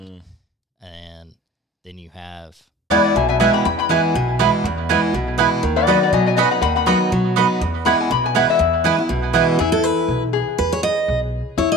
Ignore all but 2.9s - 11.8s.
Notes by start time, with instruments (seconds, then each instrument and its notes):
Already playing: steel-string acoustic guitar E2
2.90 steel-string acoustic guitar E3 G#3 B3 E4, mandolin B3 E4 B4 G#5, resonator guitar played with a steel bar D5 F#5
3.04 resonator guitar played with a steel bar D5 F#5
3.15 upright bass B1, steel-string acoustic guitar B2, resonator guitar played with a steel bar E5 G#5
3.29 resonator guitar played with a steel bar E5 G#5
3.40 steel-string acoustic guitar E3 G#3 B3 E4, mandolin B3 E4 B4 G#5, resonator guitar played with a steel bar E5 G#5
3.53 resonator guitar played with a steel bar G5 B5
3.65 upright bass E2, steel-string acoustic guitar E2, resonator guitar played with a steel bar G5 B5
3.79 resonator guitar played with a steel bar G5 B5
3.89 steel-string acoustic guitar E3 G#3 B3 E4, mandolin B3 E4 B4 G#5, resonator guitar played with a steel bar G#5
4.15 upright bass B1, steel-string acoustic guitar B2
4.39 steel-string acoustic guitar E3 G#3 B3 E4, mandolin B3 E4 B4 G#5
4.64 upright bass E2, steel-string acoustic guitar E2
4.89 steel-string acoustic guitar E3 G#3 B3 E4, mandolin B3 E4 B4 G#5
5.14 upright bass B1, steel-string acoustic guitar B2
5.38 steel-string acoustic guitar E3 G#3 B3 E4, mandolin B3 E4 B4 G#5
5.63 upright bass D#2, steel-string acoustic guitar D#3
5.76 resonator guitar played with a steel bar D5 F#5
5.87 steel-string acoustic guitar F#3 B3 D#4 B4, mandolin B3 F#4 D#5 B5, resonator guitar played with a steel bar D5 F#5
6.03 resonator guitar played with a steel bar D5 F#5
6.12 upright bass B2, steel-string acoustic guitar F#3, resonator guitar played with a steel bar D#5 G#5
6.26 resonator guitar played with a steel bar D#5 G#5
6.37 steel-string acoustic guitar F#3 B3 D#4 B4, mandolin B3 F#4 D#5 B5, resonator guitar played with a steel bar D#5 G#5
6.51 resonator guitar played with a steel bar F#5 B5
6.61 upright bass D#2, steel-string acoustic guitar D#3, resonator guitar played with a steel bar F#5 B5
6.76 resonator guitar played with a steel bar F#5 B5
6.86 steel-string acoustic guitar F#3 B3 D#4 B4, mandolin B3 F#4 D#5 B5, resonator guitar played with a steel bar B5
7.12 upright bass B2, steel-string acoustic guitar F#3
7.36 steel-string acoustic guitar F#3 B3 D#4 B4, mandolin B3 F#4 D#5 B5
7.61 upright bass E2, steel-string acoustic guitar E2
7.85 steel-string acoustic guitar E3 G#3 B3 E4, mandolin B3 E4 B4 G#5, resonator guitar played with a steel bar B5
8.00 resonator guitar played with a steel bar G#5
8.10 upright bass B1, steel-string acoustic guitar B2, resonator guitar played with a steel bar B5
8.26 resonator guitar played with a steel bar G#5
8.35 steel-string acoustic guitar E3 G#3 B3 E4, mandolin B3 E4 B4 G#5, resonator guitar played with a steel bar F#5
8.50 resonator guitar played with a steel bar E5
8.59 steel-string acoustic guitar E2, upright bass E2
8.84 steel-string acoustic guitar E3 G#3 B3 E4, mandolin B3 E4 B4 G#5
8.99 steel-string acoustic guitar B3 E4
9.09 upright bass B1, steel-string acoustic guitar B2
9.33 steel-string acoustic guitar E3 G#3 B3 E4, mandolin B3 E4 B4 G#5
9.59 upright bass E2, resonator guitar played with a steel bar E4, steel-string acoustic guitar G#4
9.72 steel-string acoustic guitar A4
9.83 steel-string acoustic guitar B4
10.08 upright bass B1
10.33 resonator guitar played with a steel bar G#4
10.58 upright bass E2, steel-string acoustic guitar B4
10.73 steel-string acoustic guitar C#5
10.83 steel-string acoustic guitar D#5
11.08 upright bass B1
11.58 upright bass E2, resonator guitar played with a steel bar E4, steel-string acoustic guitar C#5
11.72 steel-string acoustic guitar D#5